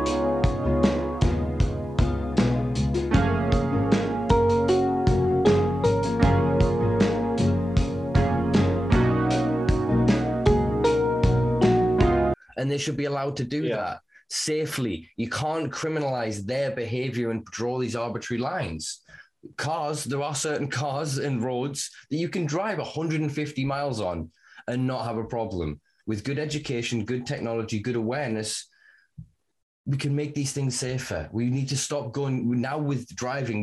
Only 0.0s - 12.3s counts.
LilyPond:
<<
  \new Staff \with { instrumentName = "Synth keys" } { \time 4/4 \key fis \major \tempo 4 = 78 cis''4. r2 r8 | r4. ais'8 fis'4 gis'8 ais'8~ | ais'4. r2 r8 | r4. gis'8 ais'4 fis'8 eis'8 | }
  \new Staff \with { instrumentName = "Synth keys" } { \time 4/4 \key fis \major <b dis' eis' gis'>2.~ <b dis' eis' gis'>8 r8 | <a ais cis' gis' eis''>1 | <ais cis' eis' gis'>2~ <ais cis' eis' gis'>8 <ais cis' eis' gis'>4 <ais cis' d' dis' fis'>8~ | <ais cis' d' dis' fis'>2.~ <ais cis' d' dis' fis'>8 <gis b dis' eis'>8 | }
  \new Staff \with { instrumentName = "Steel-string acoustic guitar" } { \time 4/4 \key fis \major <cis gis b eis'>8. <gis b eis'>8. <cis gis b eis'>4 <cis gis b eis'>8 <cis gis b eis'>8. <gis b eis'>16 | <fis, cis eis ais cis'>8. <eis ais cis'>8. <cis ais cis'>4 <cis ais cis'>8 <cis eis ais cis'>8. <eis ais cis'>16 | <fis, cis eis ais cis'>8. <eis ais cis'>8. <cis eis ais cis'>4 <cis eis ais cis'>8 <cis eis ais cis'>8 <b, fis ais dis'>8~ | <b, fis ais dis'>8. <fis ais dis'>8. <b, fis ais dis'>4 <b, fis ais dis'>8 <fis ais dis'>8 <cis gis b eis'>8 | }
  \new Staff \with { instrumentName = "Double bass" } { \clef bass \time 4/4 \key fis \major cis,8. cis,8. dis,4 cis,8 b,,8 cis,8 | fis,,8. gis,,8. fis,,4 eis,,8 fis,,8 gis,,8 | fis,,8. gis,,8. fis,,4 eis,,8 fis,,8 b,,8~ | b,,8. b,,8. cis,4 b,,8 ais,,8 cis,8 | }
  \new DrumStaff \with { instrumentName = "Drums" } \drummode { \time 4/4 hh8 <hh bd>8 <hh sn>8 <hh bd sn>8 <hh bd>8 <hh bd>8 <hh sn>8 hh16 hh16 | <hh bd>8 <hh bd>8 <hh sn>8 <hh bd>16 hh16 hh8 <hh bd>8 <hh sn>8 hh16 hh16 | <hh bd>8 <hh bd>8 <hh sn>8 hh8 <hh bd>8 <hh bd>8 <hh sn>8 <hh bd>8 | hh8 <hh bd>8 <hh sn>8 <hh bd>8 hh8 <hh bd>8 <hh sn>8 <hh bd>8 | }
>>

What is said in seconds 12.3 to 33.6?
and they should be allowed to do yeah. that safely. You can't criminalize their behavior and draw these arbitrary lines. Cars, there are certain cars and roads that you can drive 150 miles on and not have a problem. With good education, good technology, good awareness, we can make these things safer. We need to stop going now with driving.